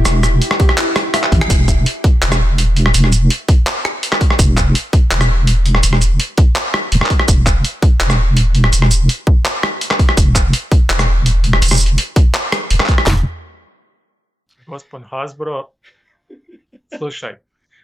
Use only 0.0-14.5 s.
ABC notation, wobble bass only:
X:1
M:4/4
L:1/16
Q:1/4=166
K:Clyd
V:1 name="Wobble bass" clef=bass
E,,,4 z8 z2 A,,,2 | E,,,4 z4 E,,,8 | E,,,4 z12 | E,,,4 z4 E,,,8 |
E,,,4 z8 E,,, z3 | E,,,4 z4 E,,,8 | E,,,4 z12 | E,,,4 z4 E,,,8 |
E,,,4 z8 E,,, z3 | E,,,2 z12 z2 |]